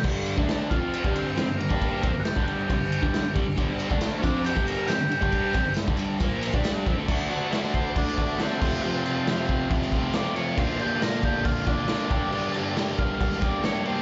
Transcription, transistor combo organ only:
\new Staff \with { instrumentName = "Transistor combo organ" } { \time 4/4 \key g \minor \tempo 4 = 137 r4. f'4 c'4 bes8~ | bes4 <fis g>8 <fis g>2 r8 | r4. <cis' d'>8 g'8 bes'8 g'4~ | g'4 r2. |
r4. c''8 d'4 <b c'>4 | <b c'>2 r4 d''8 cis''8 | c''8 g'8 bes'8 g'8 f'8 d'4.~ | d'8 r4 f''4 d''8 cis''8 c''8 | }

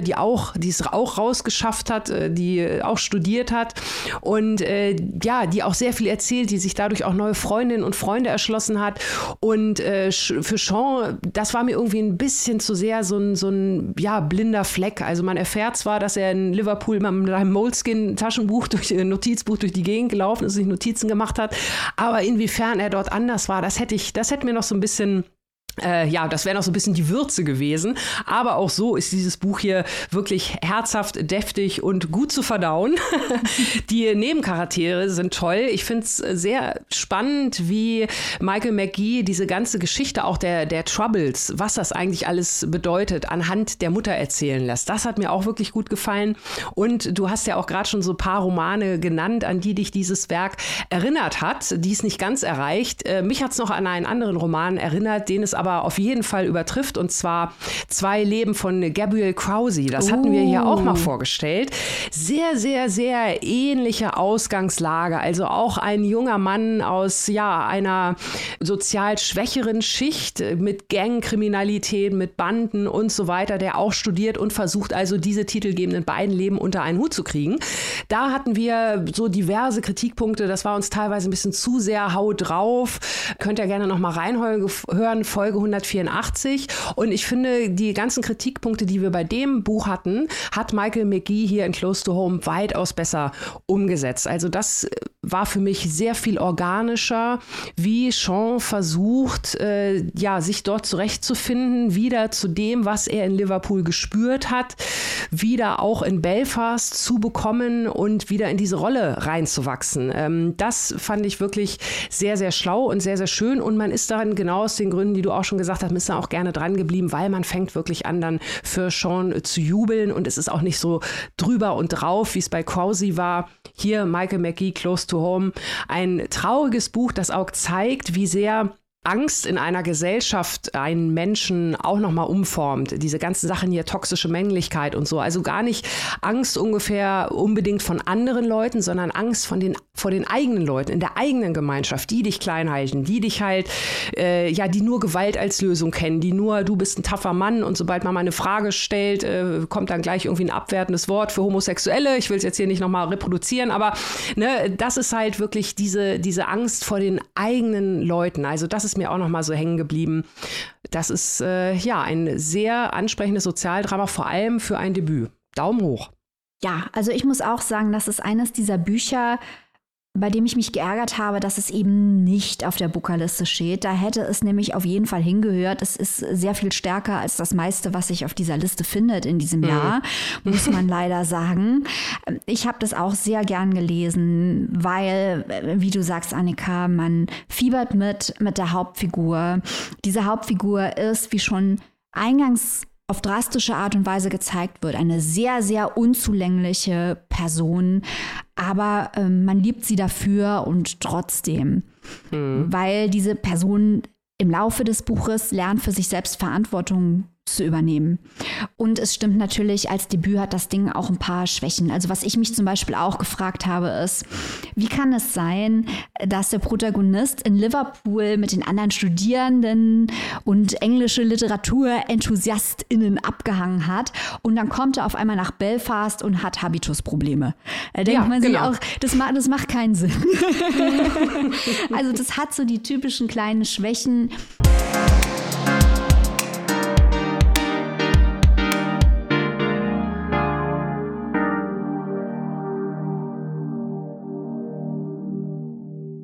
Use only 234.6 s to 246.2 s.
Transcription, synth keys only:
\new Staff \with { instrumentName = "Synth keys" } { \time 4/4 \key ees \major \tempo 4 = 103 <aes des' f' c''>16 r16 <aes des' f' c''>8. r8 <aes des' f' c''>4 r8. <g d' ees' bes'>8 | r16 <g d' ees' bes'>8 r16 <g d' ees' bes'>8 r16 <g d' ees' bes'>8 r8 <g d' ees' bes'>8. r8 | <d aes d' f' bes'>16 r16 <d aes d' f' bes'>8. r8 <d aes d' f' aes'>4 r8. <g d' ees' bes'>8 | r1 |
r1 | }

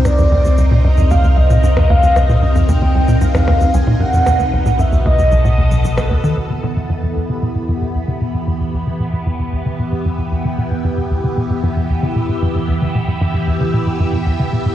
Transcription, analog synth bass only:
\new Staff \with { instrumentName = "Analog synth bass" } { \clef bass \time 4/4 \key c \minor \tempo 4 = 114 g,16 f,16 ees,16 ees,16 c,16 bes,16 g,16 f,16 ees,16 ees,16 c,16 bes,16 g,16 f,16 ees,16 ees,16 | c,16 bes,16 g,16 f,16 ees,16 ees,16 c,16 bes,16 g,16 f,16 ees,16 ees,16 c,16 bes,16 g,16 f,16 | dis,16 dis,16 b,,16 a,16 fis,16 dis,16 dis,16 dis,16 b,,16 a,16 dis,16 b,,16 b,,16 b,,16 dis,16 dis16 | \key e \minor e,16 d16 b,16 a,16 g,16 g,16 e,16 d16 b,16 a,16 g,16 g,16 e,16 d16 b,16 a,16 |
g,16 g,16 e,16 d16 b,16 a,16 g,16 g,16 e,16 d16 b,16 a,16 g,16 g,16 e,16 d16 | b,16 a,16 g,16 g,16 e,16 d16 b,16 a,16 g,16 g,16 e,16 d16 b,16 a,16 g,16 g,16 | e,16 d16 b,16 a,16 g,16 g,16 e,16 d16 b,16 a,16 g,16 g,16 e,16 d16 b,16 a,16 | }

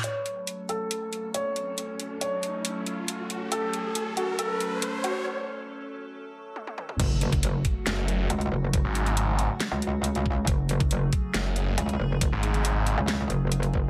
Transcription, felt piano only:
\new Staff \with { instrumentName = "Felt piano" } { \time 4/4 \key fis \minor \tempo 4 = 138 cis''4. a'4. cis''4~ | cis''4 cis''2. | a'4. fis'8 a'4. fis'8 | r1 |
r1 | r1 | r1 | r1 | }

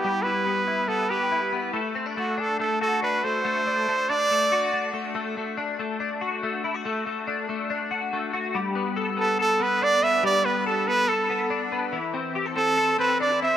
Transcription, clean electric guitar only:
\new Staff \with { instrumentName = "Clean electric guitar" } { \time 4/4 \key g \major \tempo 4 = 141 <g b e' g'>8 e'8 b8 e'8 b8 g'8 e'8 b8 | a8 c'16 d'16 a8 d'8 a8 fis'8 d'8 a8 | a8 d'8 a8 d'8 a8 fis'8 d'8 a8 | a8 a8 d'8 a8 d'8 fis'8 a8 e'16 fis'16 |
a8 a8 d'8 a8 d'8 fis'8 a8 fis'8 | g8 b8 a'8 b8 a'8 b8 d'8 b8 | g8 b8 a'8 b8 a'8 b8 d'8 b8 | e8 c'8 g'16 a'16 c'8 a'8 c'8 d'16 e'16 c'8 | }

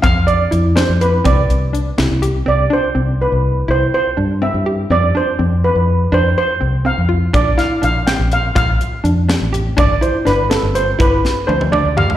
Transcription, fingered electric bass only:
\new Staff \with { instrumentName = "Fingered electric bass" } { \clef bass \time 5/8 \key c \major \tempo 4 = 123 f,4 f,8. f,8. | c,8 c,4 c,16 c,8. | c,8 r8 c,8. c,8. | c,8 r8 g,8. g,8. |
f,8 r8 f,8. f,8. | f,8 r8 c,8. f,8. | bes,,8 r8 bes,,8. bes,,8. | bes,,8 r8 f,8. a,,8. |
g,,8 r8 g,,8. g,,8. | g,,8 r8 d,8. d,8. | }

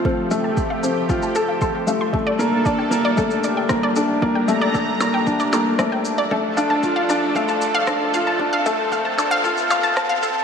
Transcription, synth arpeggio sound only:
\new Staff \with { instrumentName = "Synth arpeggio sound" } { \time 4/4 \key g \minor \tempo 4 = 115 a'16 r16 a'16 a''16 r16 f''16 a'16 r16 a'16 a''16 a'16 f''16 c'''16 r16 f''16 c'''16 | r16 d''16 a'16 r16 d''16 g''16 r16 d''16 a'16 r16 d''16 g''16 r16 d''16 a'16 r16 | d''16 g''16 r16 d''16 a'16 r16 d''16 g''16 r16 d''16 a'16 r16 d''16 g''16 r16 d''16 | a'16 r16 f''16 a''16 r16 f''16 a'16 r16 f''16 a''16 r16 f''16 a'16 r16 f''16 a''16 |
r16 f''16 a'16 r16 f''16 a''16 r16 f''16 a'16 r16 f''16 a''16 r16 f''16 a'16 r16 | }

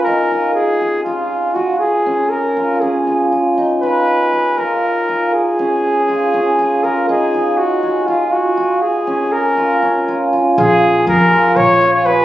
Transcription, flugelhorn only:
\new Staff \with { instrumentName = "Flugelhorn" } { \time 7/8 \key bes \phrygian \tempo 4 = 120 bes'4 aes'4 f'4 ges'8 | aes'4 bes'4 aes'4 r8 | r8 ces''4. bes'4. | aes'2. bes'8 |
aes'4 ges'4 f'8 ges'4 | aes'4 bes'2 r8 | aes'4 bes'4 des''8. des''16 ces''8 | }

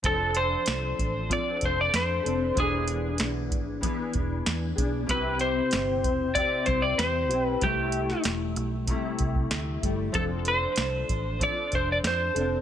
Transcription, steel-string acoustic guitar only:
\new Staff \with { instrumentName = "Steel-string acoustic guitar" } { \time 4/4 \key f \lydian \tempo 4 = 95 <f c' d' a'>2 <f c' d' a'>4. <c' d' a'>8 | <e b d' gis'>2 <e b d' gis'>4. <b d' gis'>8 | <c c' e' g'>2 <c c' e' g'>4. <c' e' g'>8 | <g a e'>2 <c g a e'>4. <g a e'>8 |
<f c' d' a'>2 <f c' d' a'>4. <c' d' a'>8 | }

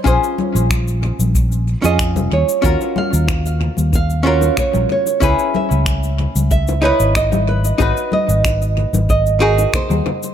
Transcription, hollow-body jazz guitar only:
\new Staff \with { instrumentName = "Hollow-body jazz guitar" } { \time 4/4 \key aes \dorian \tempo 4 = 93 <des' f' aes' c''>2~ <des' f' aes' c''>8 r16 <des' f' aes' ees''>4~ <des' f' aes' ees''>16 | <des' f' ges' bes'>2~ <des' f' ges' bes'>8 <des' f' ges' bes'>4. | <des' fes' aes' ces''>2~ <des' fes' aes' ces''>8 <ees' fes' aes' ces''>4. | <ees' ges' aes' ces''>2~ <ees' ges' aes' ces''>8 <ees' ges' aes' bes'>4 r8 | }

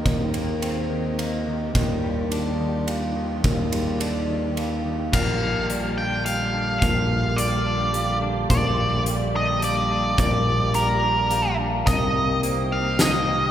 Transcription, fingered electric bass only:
\new Staff \with { instrumentName = "Fingered electric bass" } { \clef bass \time 3/4 \key bes \major \tempo 4 = 107 ees,2. | ees,2. | ees,2. | bes,,2. |
bes,,2. | bes,,2. | bes,,2. | c,2. | }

